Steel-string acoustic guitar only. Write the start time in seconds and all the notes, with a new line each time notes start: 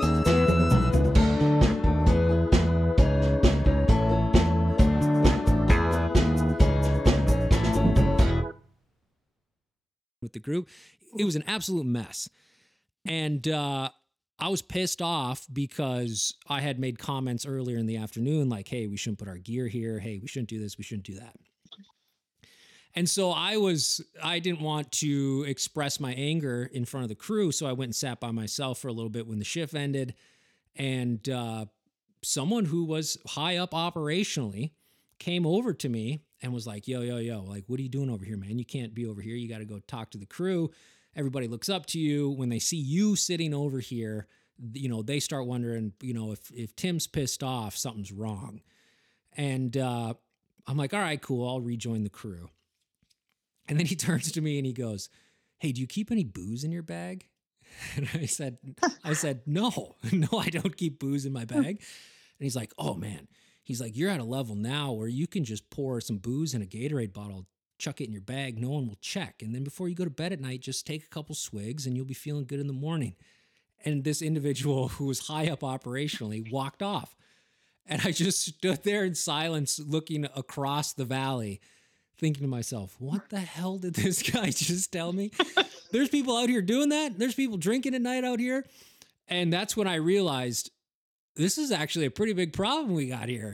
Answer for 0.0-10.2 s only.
0.03 C#4 D#4 G#4
0.26 E3 B3 E4 G#4
0.49 B3 E4 G#4
0.72 E3 B3 E4 G#4
1.16 D3 F#3 A3 D4 A4
1.62 F#3 A3 D4 A4
1.83 A3 D4 A4
2.07 E3 B3 E4 G#4
2.29 B3 E4 G#4
2.53 E3 B3 E4 G#4
2.98 C#3 E3 C#4 D#4 G#4
3.43 E3 C#4 D#4 G#4
3.65 C#4 D#4 G#4
3.88 A2 E3 A3 C#4 E4 A4
4.09 A3 C#4 E4 A4
4.33 A3 C#4 E4 A4
4.78 D3 F#3 A3 D4 A4
5.22 F#3 A3 D4 A4
5.46 A3 D4 A4
5.68 E3 B3 E4 G#4
5.91 B3 E4 G#4
6.15 B3 E4 G#4
6.59 C#3 E3 C#4 D#4 G#4
7.05 E3 C#4 D#4 G#4
7.28 C#4 D#4 G#4
7.52 A2 E3 A3 C#4 E4 A4
7.74 A3 C#4 E4 A4
7.96 A3 C#4 E4 A4
8.19 E3 B3 E4 G#4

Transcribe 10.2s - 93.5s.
with the group. It was an absolute mess. And uh, I was pissed off because I had made comments earlier in the afternoon like, hey, we shouldn't put our gear here. Hey, we shouldn't do this. We shouldn't do that. And so I was, I didn't want to express my anger in front of the crew. So I went and sat by myself for a little bit when the shift ended. And uh, someone who was high up operationally came over to me and was like, yo, yo, yo, like, what are you doing over here, man? You can't be over here. You got to go talk to the crew everybody looks up to you. When they see you sitting over here you know they start wondering you know if if tim's pissed off something's wrong. And uh, i'm like all right cool i'll rejoin the crew. And then he turns to me and he goes hey do you keep any booze in your bag? And i said i said no no i don't keep booze in my bag. And he's like oh man. He's like you're at a level now where you can just pour some booze in a gatorade bottle chuck it in your bag. No one will check. And then before you go to bed at night, just take a couple swigs and you'll be feeling good in the morning. And this individual who was high up operationally walked off. And I just stood there in silence, looking across the valley, thinking to myself, what the hell did this guy just tell me? There's people out here doing that. There's people drinking at night out here. And that's when I realized this is actually a pretty big problem we got here.